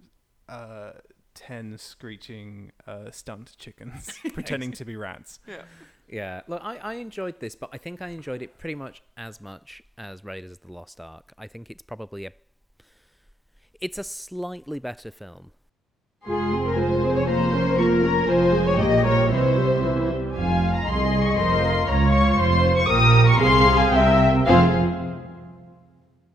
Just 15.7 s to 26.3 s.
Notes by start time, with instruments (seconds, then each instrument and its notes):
16.26 double bass section F1, cello section F2, viola section G#3 F4, violin section G#4 C6
16.52 viola section C4 G#4
16.67 violin section A#4
16.77 viola section G#3 F4, violin section C5 G#5
17.03 viola section C4 G#4
17.17 violin section C#5
17.27 viola section A#3 F4, violin section C5 A#5
17.53 viola section C#4 A#4, violin section C6
17.78 viola section A#3 F4, violin section A#4 C#6
18.03 viola section C#4 A#4, violin section A#5
18.28 double bass section F1, cello section F2, viola section F3 F4, violin section C5 G#5
18.53 viola section G#3 G#4
18.66 violin section C#5
18.78 double bass section A#1, cello section A#2, viola section A#3 G4, violin section D#5 G5
19.04 viola section G3 A#4, violin section C#5
19.30 double bass section C2, cello section C3, viola section E3 E4, violin section C5 E5
19.57 viola section G3 G4
19.83 viola section E3 E4
20.11 viola section G3 G4
20.36 double bass section F1, cello section F2, violin section F4 F5 G#5
20.76 violin section A#5
20.87 cello section C2, double bass section C2, viola section G#4, violin section G#4 D#5 C6
21.26 violin section C#6
21.38 double bass section F1, cello section F2, violin section A#4 C6, viola section C5
21.64 violin section F4, viola section A#4
21.88 double bass section C#2, cello section C#2, viola section C#5, violin section C#5 A#5
22.14 violin section C#6
22.32 violin section C#6
22.38 double bass section F1, cello section F2, violin section C5 C6, viola section C5
22.77 violin section C#6
22.89 double bass section A#1, cello section A#2, violin section G4 A#4 D#6, viola section A#4
23.28 violin section C#6
23.40 double bass section C2, cello section C3, viola section G#4, violin section G#4 F5 C6
23.80 violin section G#5
23.92 double bass section C2, cello section C3, violin section A#4 E5 G5, viola section E5
24.46 double bass section F1, cello section F2, viola section C4 F4, violin section G#4 C5 F5